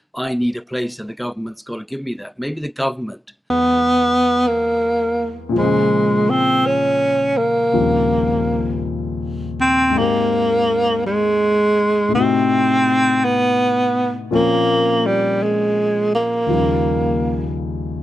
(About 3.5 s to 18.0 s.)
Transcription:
Already playing: E2 B2 F#3 G#3 B3 D#4 A#4
4.48 A#3
5.49 A#2 F3
5.55 G#3 C5
5.61 C#3
6.30 C4
6.66 C#4
7.37 A#3
7.73 D#2 A#2 C#3 F3 G3 C4
9.61 C4
9.90 G#2 G#3
9.95 A#3 C4
10.00 G4
11.07 G#3
12.08 A2 A3
12.14 C3 C4 D#4
12.19 F#4
13.25 B3
14.31 A#2 F3 A#3 C4 C#4
15.06 G3
15.43 G#3
16.15 A#3
16.47 D#2 D#3 F3 G3
16.52 C#3

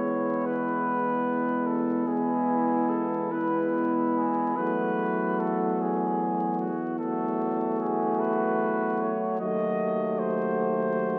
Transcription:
Already playing: E2 G#3 B3 E4 C#5
0.46 B4
1.67 A4
2.07 G#3 B3 E4 G#4
2.89 A4
3.32 G#3 B3 E4 B4
4.15 G#4
4.56 E2 F#3 A3 F#4 B4
5.40 A4
5.82 G#4
6.60 F#4
6.99 F#3 A3 F#4 A4
7.80 G#4
8.20 B4
9.01 C#5
9.40 D#2 F#3 A3 F#4 D#5
10.19 C5

